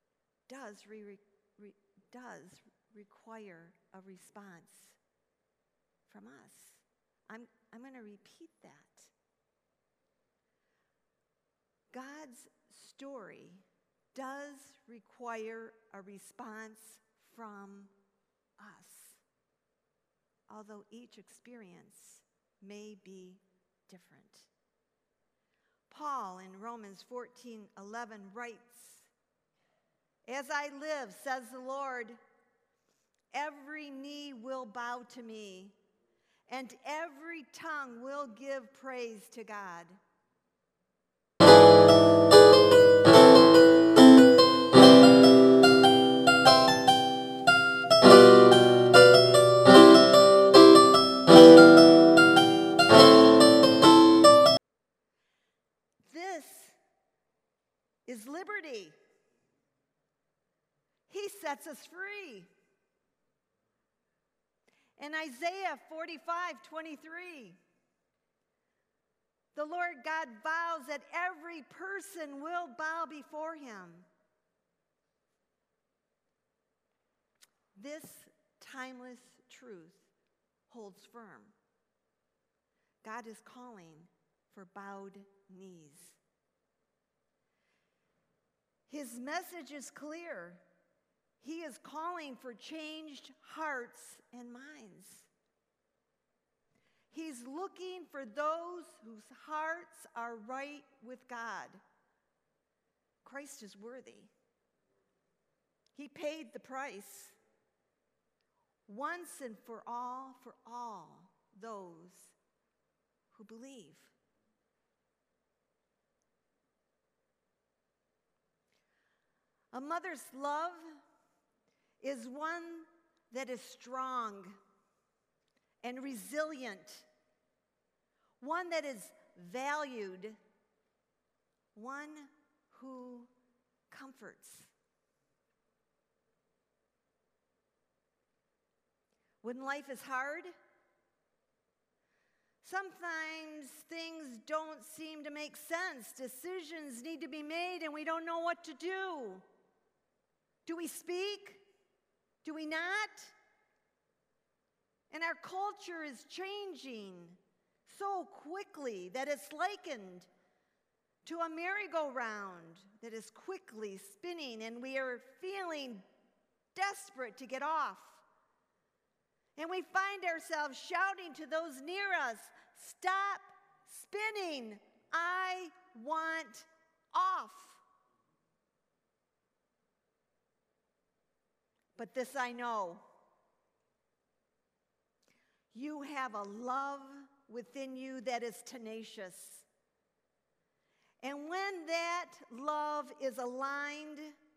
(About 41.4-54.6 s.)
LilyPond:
<<
  \new Staff \with { instrumentName = "Harpsichord" } { \time 4/4 \key c \major \tempo 4 = 73 <e' gis' b'>8 e''8 <gis' b' d''>16 c''16 b'8 <c' e' a'>16 c''16 b'8 <c' e' a'>16 b'16 c''8 | <c'' e'' g''>16 f''16 e''8 f''16 g''8 f''16 <c'' e'' g''>16 a''16 g''8. f''8 e''16 | <g' b' d''>8 g''8 <b' d'' f''>16 e''16 d''8 <e' g' c''>16 e''16 d''8 <e' g' c''>16 d''16 e''8 | \key e \phrygian <b' e'' g''>16 f''16 e''8 f''16 g''8 f''16 <a' c'' e''>8 d''16 c''16 <e' a' c''>8 d''16 e''16 | }
  \new Staff \with { instrumentName = "Harpsichord" } { \clef bass \time 4/4 \key c \major <gis, e d'>2 <a, e>2 | <c e g e'>1 | <b, g f'>2 <c g c'>2 | \key e \phrygian <e g b e'>2 <a, a c' e'>2 | }
>>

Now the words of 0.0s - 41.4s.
does, re- re- does require a response from us. I'm, I'm going to repeat that. God's story does require a response from us, although each experience may be different. Paul in Romans 14 11 writes, As I live, says the Lord, every knee will bow to me, and every tongue will give praise to God.